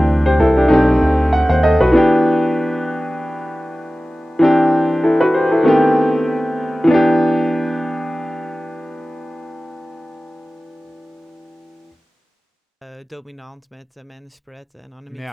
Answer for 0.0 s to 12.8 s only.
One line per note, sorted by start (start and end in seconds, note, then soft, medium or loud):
0.00 0.40 D2 medium
0.00 0.67 E3 medium
0.00 0.68 C4 medium
0.00 0.57 D4 medium
0.00 0.26 G4 medium
0.26 0.39 G4 medium
0.26 0.39 C5 medium
0.40 0.66 C2 loud
0.40 0.56 E4 medium
0.40 0.56 A4 medium
0.57 0.86 D4 medium
0.57 0.72 G4 medium
0.68 0.97 B1 loud
0.68 1.91 A3 medium
0.68 1.92 C4 medium
0.68 1.91 D#4 medium
0.73 1.33 G4 medium
1.02 1.42 D2 medium
1.33 1.48 F#5 medium
1.49 1.76 D#2 medium
1.49 1.63 C5 medium
1.49 1.63 F#5 medium
1.63 1.80 A4 medium
1.63 1.80 D#5 medium
1.80 1.92 B1 medium
1.80 2.10 F#4 medium
1.80 2.10 B4 medium
1.92 4.37 E3 medium
1.92 4.37 B3 medium
1.92 4.38 D4 medium
1.97 4.39 G4 medium
4.39 5.62 E3 medium
4.39 5.62 C4 medium
4.39 5.63 D4 medium
4.44 5.04 G4 medium
5.04 5.20 E4 soft
5.04 5.20 A4 medium
5.20 5.34 F#4 medium
5.20 5.34 B4 medium
5.34 5.51 G4 medium
5.34 5.50 C5 medium
5.51 5.81 E4 soft
5.51 5.81 A4 medium
5.63 6.85 D#3 medium
5.63 6.86 A3 medium
5.63 6.86 B3 medium
5.63 6.87 C4 medium
5.68 6.88 G4 medium
6.84 10.75 E3 medium
6.84 10.78 B3 medium
6.91 10.82 D4 medium
6.91 10.85 G4 medium